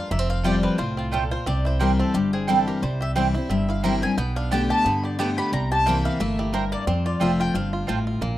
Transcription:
Already playing: five-string banjo D4 F4, mandolin F5
0.11 upright bass F1, steel-string acoustic guitar F2, five-string banjo A#3, mandolin E5
0.19 five-string banjo C4
0.30 mandolin F5
0.44 steel-string acoustic guitar F3 G3 C4 G4, mandolin A3 F4 C5 D5 G5, five-string banjo F4
0.63 five-string banjo C4, mandolin B4
0.78 upright bass C2, steel-string acoustic guitar A2, five-string banjo F4, mandolin C5
0.97 five-string banjo C4, mandolin F4
1.12 steel-string acoustic guitar A#2, mandolin A3 F4 A4 C5 G5, five-string banjo F4
1.31 five-string banjo F4, mandolin C5
1.46 upright bass C2, steel-string acoustic guitar C3, five-string banjo C4, mandolin D5
1.65 five-string banjo E4, mandolin C5
1.79 steel-string acoustic guitar E3 G3 C4 E4, mandolin C4 E4 A#4 C5 G5, five-string banjo G4
2.00 five-string banjo C4, mandolin A4
2.14 upright bass G1, steel-string acoustic guitar G2, mandolin G4, five-string banjo G4
2.33 five-string banjo C4, mandolin G#4
2.47 steel-string acoustic guitar E3 G3 C4 E4, mandolin C4 E4 A4 C5 G5, five-string banjo E4
2.67 five-string banjo G4, mandolin A#4
2.82 upright bass C2, steel-string acoustic guitar C3, five-string banjo G3, mandolin C5
3.01 five-string banjo G4, mandolin E5
3.15 steel-string acoustic guitar E3 G3 C4 E4, mandolin C4 E4 C5 G5, five-string banjo C4
3.34 steel-string acoustic guitar C4 E4, five-string banjo E4
3.49 upright bass G1, steel-string acoustic guitar G2, five-string banjo C4, mandolin E5
3.69 five-string banjo E4, mandolin F5
3.83 steel-string acoustic guitar E3 G3 C4 E4, mandolin C4 E4 C5 G5, five-string banjo A#4
4.02 five-string banjo C4, steel-string acoustic guitar C4 E4, mandolin G#5
4.17 upright bass B1, steel-string acoustic guitar B2, five-string banjo B3, mandolin G5
4.36 five-string banjo D4, mandolin F5
4.51 steel-string acoustic guitar D3 A3 B3 G4, mandolin B3 G4 D5 G5 A5, five-string banjo G4
4.70 five-string banjo G4, mandolin A5
4.85 upright bass G2, steel-string acoustic guitar D3, five-string banjo B3, mandolin B5
5.04 five-string banjo G4, mandolin D5
5.19 steel-string acoustic guitar D3 A3 B3 G4, mandolin B3 G4 D5 G5 A5, five-string banjo G4
5.38 five-string banjo G4, mandolin B5
5.52 upright bass C2, steel-string acoustic guitar C3, five-string banjo G3, mandolin A#5
5.71 five-string banjo G4, mandolin A5
5.86 steel-string acoustic guitar E3 A#3 C4 E4, mandolin A#3 E4 C5 G5, five-string banjo A#3
6.05 five-string banjo E4, mandolin F5
6.20 upright bass G1, steel-string acoustic guitar A3, five-string banjo A#3, mandolin E5
6.39 five-string banjo E4, mandolin G4
6.53 steel-string acoustic guitar G2, mandolin A#3 E4 A#4 C5 G5, five-string banjo A#4
6.72 five-string banjo A#3, mandolin D5
6.87 upright bass F2, steel-string acoustic guitar F2, five-string banjo C4, mandolin C5
7.06 five-string banjo F4, mandolin D5
7.20 upright bass F1, steel-string acoustic guitar F3 A3 C4 F4, mandolin C4 F4 C5 E5 A5, five-string banjo F4
7.40 five-string banjo F4, mandolin G5
7.54 upright bass G1, steel-string acoustic guitar G2, five-string banjo C4, mandolin F5
7.73 five-string banjo F4
7.87 upright bass A1, steel-string acoustic guitar A2, mandolin C4 F4 C5 A5, five-string banjo F4
8.07 five-string banjo F4
8.21 upright bass A#1, steel-string acoustic guitar A#2, five-string banjo A#3

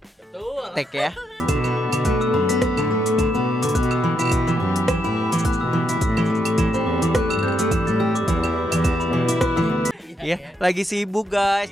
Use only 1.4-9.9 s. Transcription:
Already playing: string quartet B3
1.48 cello B2, steel-string acoustic guitar D3, string quartet D3 A4, glockenspiel E7, kick, open hi-hat, shaker
1.64 steel-string acoustic guitar B3, glockenspiel B5, claves, shaker
1.77 glockenspiel D6
1.93 cello B2, steel-string acoustic guitar D3, glockenspiel D6, open hi-hat, claves, shaker
2.05 steel-string acoustic guitar A3, glockenspiel F#6, kick, open hi-hat, shaker
2.21 glockenspiel E6, shaker
2.34 cello F#2, steel-string acoustic guitar D3, glockenspiel B5
2.49 steel-string acoustic guitar B3, glockenspiel B6, open hi-hat, shaker
2.61 glockenspiel E6, kick, cross-stick, open hi-hat, shaker
2.77 cello A2, steel-string acoustic guitar D3, glockenspiel E6, claves, shaker
2.90 steel-string acoustic guitar A3, glockenspiel D6
3.06 glockenspiel D6, open hi-hat, shaker
3.18 steel-string acoustic guitar D3, glockenspiel E7, kick, open hi-hat, shaker
3.34 cello B2, steel-string acoustic guitar B3, glockenspiel B5, shaker
3.47 glockenspiel D6
3.62 steel-string acoustic guitar D3, glockenspiel D6, open hi-hat, shaker
3.69 open hi-hat
3.75 cello B2, string quartet E3 G4, steel-string acoustic guitar B3, glockenspiel F#6, kick, open hi-hat, shaker
3.83 open hi-hat
3.91 glockenspiel E6, claves, shaker
4.03 steel-string acoustic guitar E3, glockenspiel B5
4.19 cello B2, steel-string acoustic guitar E4, glockenspiel B6, claves, shaker
4.21 claves
4.25 claves
4.27 claves
4.30 glockenspiel E6, kick, open hi-hat, claves, shaker
4.47 steel-string acoustic guitar E3, glockenspiel E6, shaker
4.60 cello F#2, steel-string acoustic guitar B3, glockenspiel D6
4.76 glockenspiel D6, open hi-hat
4.88 steel-string acoustic guitar E3, glockenspiel E7, kick, cross-stick, open hi-hat, shaker
5.04 cello A2, steel-string acoustic guitar E4, glockenspiel B5, shaker
5.17 glockenspiel D6
5.32 steel-string acoustic guitar E3, glockenspiel D6, open hi-hat, shaker
5.39 shaker
5.45 steel-string acoustic guitar B3, glockenspiel F#6, kick, open hi-hat
5.53 shaker
5.61 cello B2, glockenspiel E6
5.73 steel-string acoustic guitar E3, glockenspiel B5
5.89 steel-string acoustic guitar E4, glockenspiel B6, open hi-hat, shaker
6.01 cello A2, string quartet G3 C4 A4, glockenspiel E6, kick, open hi-hat, shaker
6.17 steel-string acoustic guitar E3, glockenspiel E6, claves, shaker
6.25 shaker
6.30 steel-string acoustic guitar A3, glockenspiel D6
6.35 shaker
6.45 cello A2, glockenspiel D6, open hi-hat, claves
6.58 steel-string acoustic guitar E3, glockenspiel E7, kick, open hi-hat, shaker
6.74 steel-string acoustic guitar C4, glockenspiel B5, shaker
6.86 cello E2, glockenspiel D6
7.02 steel-string acoustic guitar E3, glockenspiel D6, open hi-hat, shaker
7.15 steel-string acoustic guitar A3, glockenspiel F#6, kick, cross-stick, open hi-hat, shaker
7.30 cello G2, glockenspiel E6, claves, shaker
7.33 claves
7.39 glockenspiel G6, claves
7.43 steel-string acoustic guitar C4, claves
7.48 claves
7.52 claves
7.59 steel-string acoustic guitar A3, glockenspiel E6, open hi-hat, shaker
7.71 steel-string acoustic guitar E3, glockenspiel E7, kick, open hi-hat, shaker
7.87 cello A2, steel-string acoustic guitar G3, glockenspiel A6, shaker
8.00 steel-string acoustic guitar G4, glockenspiel E6
8.15 glockenspiel D6, shaker
8.28 cello E2, steel-string acoustic guitar E3, string quartet E4 B4, glockenspiel E6, kick, open hi-hat, shaker
8.44 steel-string acoustic guitar E4, glockenspiel E6, claves, shaker
8.56 glockenspiel D6
8.72 cello E2, steel-string acoustic guitar E3, glockenspiel D6, open hi-hat, claves, shaker
8.84 steel-string acoustic guitar B3, glockenspiel E7, kick, open hi-hat, shaker
9.00 glockenspiel B5, shaker
9.13 cello B2, steel-string acoustic guitar E3, glockenspiel D6
9.28 steel-string acoustic guitar E4, glockenspiel D6, open hi-hat, shaker
9.41 glockenspiel F#6, kick, cross-stick, open hi-hat, shaker
9.56 cello D2, steel-string acoustic guitar E3, glockenspiel E6, shaker
9.69 steel-string acoustic guitar B3, glockenspiel B5
9.85 glockenspiel B6, open hi-hat, shaker

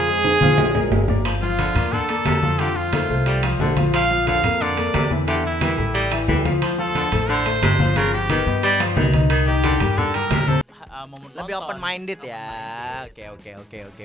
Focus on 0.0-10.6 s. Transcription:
Already playing: upright bass F2, trumpet G#4
0.08 grand piano G#3 G#4 C5, high conga
0.24 high conga, high timbale
0.41 upright bass A#1, grand piano F3 F4 F5, high conga, high timbale
0.58 high conga, low timbale
0.75 grand piano G#3 G#4 A#4, low conga, low timbale
0.91 upright bass G1, low timbale
1.08 grand piano A#3 A#4 D5, low conga, low timbale
1.25 baritone saxophone F3, high conga, high timbale
1.42 grand piano F3 F4 F5, trumpet F4, high conga
1.58 baritone saxophone D3, high conga, high timbale, low timbale
1.75 upright bass D2, grand piano A#3 A#4 D5, high conga, low conga, high timbale
1.92 baritone saxophone D3, trumpet A4, high conga, low conga
2.09 grand piano A#3 A4 D5, high conga, high timbale
2.25 upright bass F2, baritone saxophone C3, high conga, high timbale, low timbale
2.43 grand piano F3 F4 F5, high conga
2.59 baritone saxophone D3, grand piano F3 F4 F5, trumpet G4, high timbale
2.76 trumpet F4, high conga
2.93 baritone saxophone D#3, grand piano A3 A4 C5, high conga, high timbale, low timbale
3.09 upright bass C2, grand piano A3 A4 C5, high conga
3.26 baritone saxophone G3, high conga, high timbale
3.43 grand piano F3 F4 F5, high conga, high timbale
3.59 upright bass A#1, baritone saxophone D3, grand piano A3 A4 C5, high conga, low timbale
3.76 grand piano F3 F4 F5, high conga, high timbale
3.93 baritone saxophone F3, trumpet F5, high conga, high timbale
4.10 grand piano F3 F4 F5, high conga
4.27 baritone saxophone D3, trumpet F5, high conga, high timbale, low timbale
4.43 upright bass F2, grand piano A#3 A4 A#4, high conga, low conga, high timbale
4.61 baritone saxophone D3, trumpet D5, high conga
4.77 grand piano A#3 A4 A#4, high conga, high timbale
4.94 upright bass E2, baritone saxophone C3, high conga, high timbale, low timbale
5.10 grand piano E3 E4 E5, high conga
5.27 baritone saxophone D3, grand piano E3 E4 E5, trumpet G4, high conga, high timbale
5.45 trumpet E4, high conga
5.61 baritone saxophone E3, grand piano G3 G4 A#4, high conga, high timbale, low timbale
5.78 upright bass A1, grand piano G3 G4 A4, high conga
5.95 baritone saxophone G3, high conga, high timbale
6.11 grand piano E3 E4 E5, high conga, high timbale
6.28 upright bass D2, baritone saxophone E3, grand piano G3 G4 A4, high conga, low timbale
6.45 grand piano F3 F4 F5, high conga, high timbale
6.62 baritone saxophone F3, high conga, high timbale
6.78 grand piano F3 F4 F5, trumpet A4, high conga
6.95 baritone saxophone D3, high conga, high timbale, low timbale
7.12 upright bass A1, grand piano A3 A4 C5, high conga, low conga, high timbale
7.29 baritone saxophone D3, trumpet C5, high conga
7.46 grand piano A3 A4 C5, high conga, high timbale
7.62 upright bass G1, baritone saxophone C3, high conga, high timbale, low timbale
7.79 grand piano F3 F4 F5, high conga
7.96 baritone saxophone C#3, grand piano F3 F4 F5, trumpet A#4, high timbale
8.13 trumpet G4, high conga
8.30 baritone saxophone D#3, grand piano B3 B4 D#5, high conga, high timbale, low timbale
8.46 upright bass G2, grand piano B3 B4 D#5, high conga
8.63 baritone saxophone G3, high conga, high timbale
8.80 grand piano F3 F4 F5, high conga, high timbale
8.96 upright bass C2, baritone saxophone D#3, grand piano B3 B4 D#5, high conga, low timbale
9.13 grand piano D#3 D#4 D#5, high conga, high timbale
9.30 baritone saxophone D#3, high timbale
9.47 grand piano D#3 D#4 D#5, trumpet G4, high conga
9.63 baritone saxophone D3, high conga, high timbale, low timbale
9.80 upright bass G2, grand piano G3 G4 A#4, high conga, low conga, high timbale
9.97 baritone saxophone D3, trumpet A4, high conga, low conga
10.14 grand piano G3 G4 A#4, trumpet A#4, high conga, high timbale
10.30 upright bass A2, baritone saxophone C3, high conga, high timbale, low timbale
10.48 grand piano C3 C4 C5, trumpet A4, high conga

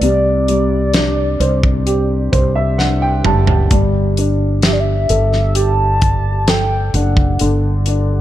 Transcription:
0.01 fretless electric bass C2, upright piano C3, soft synth lead D5, closed hi-hat
0.48 upright piano G3, closed hi-hat
0.94 upright piano D4, snare, closed hi-hat
1.40 fretless electric bass C2, upright piano C5, closed hi-hat
1.63 kick
1.86 upright piano G4, closed hi-hat
2.32 fretless electric bass C2, upright piano C5, kick, closed hi-hat
2.55 upright piano E5
2.78 upright piano D4 F#5, snare
3.02 upright piano G5
3.24 fretless electric bass F#1, upright piano G3 A5, mid tom
3.47 floor tom
3.71 fretless electric bass G1, upright piano G3, kick, closed hi-hat
4.17 upright piano D4, closed hi-hat
4.62 upright piano G4, soft synth lead E5, snare, closed hi-hat
4.73 soft synth lead D5
4.80 soft synth lead E5
5.09 fretless electric bass G1, upright piano A4, closed hi-hat
5.33 snare
5.55 upright piano G4, soft synth lead A5, closed hi-hat
6.02 kick, closed hi-hat
6.48 upright piano A4, soft synth lead G5, snare, closed hi-hat
6.94 fretless electric bass F#1, upright piano D4, soft synth lead F#5, closed hi-hat
7.17 kick
7.39 fretless electric bass G1, upright piano D3, closed hi-hat
7.86 upright piano D4, closed hi-hat

